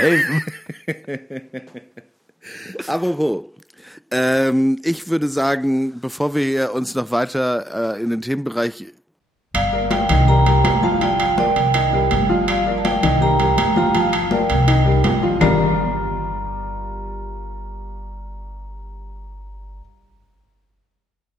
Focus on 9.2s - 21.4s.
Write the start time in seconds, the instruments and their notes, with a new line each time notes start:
9.54 upright bass G1, vibraphone D5 F5, high conga, high timbale, claves
9.73 upright piano A#3 A#4 D5, high conga
9.91 vibraphone D5 G5, high conga, high timbale
10.09 upright bass C2, upright piano D#3 D#4 D#5, high conga, low conga, high timbale, claves
10.28 upright piano G3 G4 A#4, vibraphone G5 A#5, high conga
10.46 upright piano G3 G4 A#4, high conga, high timbale
10.64 upright bass G1, high conga, high timbale, low timbale, claves
10.83 upright piano F3 F4 F5, vibraphone F5 A5, high conga
11.01 upright piano F3 F4 F5, vibraphone D5 G5, high conga, high timbale
11.19 high conga, high timbale, claves
11.38 upright piano A#3 A#4 D5, vibraphone D5 G5, high conga
11.56 upright bass C2, high timbale
11.74 upright piano D#3 D#4 D#5, high conga, high timbale, claves
11.93 upright piano G3 G4 A#4, high conga
12.11 upright bass G1, high conga, high timbale
12.29 upright piano F3 F4 F5
12.48 vibraphone D5 F5, high conga, high timbale, claves
12.66 upright piano A#3 A#4 D5, high conga
12.78 vibraphone A5
12.85 vibraphone D5 G5, high conga, high timbale
13.03 upright bass C2, upright piano D#3 D#4 D#5, high conga, low conga, high timbale, claves
13.21 upright piano G3 G4 A#4, vibraphone G5 A#5, high conga
13.40 upright piano G3 G4 A#4, high conga, high timbale
13.57 upright bass G1, high conga, high timbale, claves
13.76 upright piano F3 F4 F5, vibraphone G5 A#5, high conga
13.95 upright piano F3 F4 F5, vibraphone F5 A5, high conga, high timbale
14.13 high conga, high timbale, claves
14.31 upright piano A#3 A#4 D5, vibraphone D5 G5, high conga
14.50 upright bass C2, high timbale
14.67 upright piano D#3 D#4 D#5, high conga, high timbale, claves
14.85 upright piano G3 G4 A#4, high conga
15.04 upright bass G1, high conga, high timbale, low timbale
15.23 upright piano F3 F4 F5
15.40 upright bass G1, upright piano G3 D4 F4 G4 A#4 D5, vibraphone A#5, low conga, low timbale, claves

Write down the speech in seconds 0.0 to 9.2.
helfen? Apropos. Ähm, ich würde sagen, bevor wir hier uns noch weiter äh, in den Themenbereich